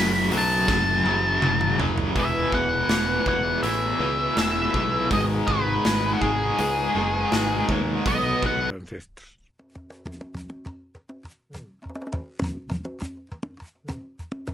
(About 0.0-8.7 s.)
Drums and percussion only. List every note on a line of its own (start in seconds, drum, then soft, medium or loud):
0.31 open hi-hat medium
0.68 kick loud
0.68 snare medium
1.06 high tom medium
1.42 mid tom medium
1.61 mid tom medium
1.80 floor tom loud
1.98 floor tom medium
2.16 kick medium
2.16 open hi-hat soft
2.52 kick medium
2.89 snare loud
2.89 open hi-hat soft
3.26 kick medium
3.63 open hi-hat medium
4.37 snare loud
4.37 open hi-hat medium
4.74 kick medium
5.11 kick loud
5.11 open hi-hat medium
5.48 kick medium
5.85 snare loud
5.85 open hi-hat medium
6.22 kick medium
6.59 open hi-hat soft
7.32 snare loud
7.32 open hi-hat soft
7.69 kick medium
8.06 kick loud
8.06 open hi-hat soft
8.43 kick medium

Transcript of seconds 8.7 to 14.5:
ancestros.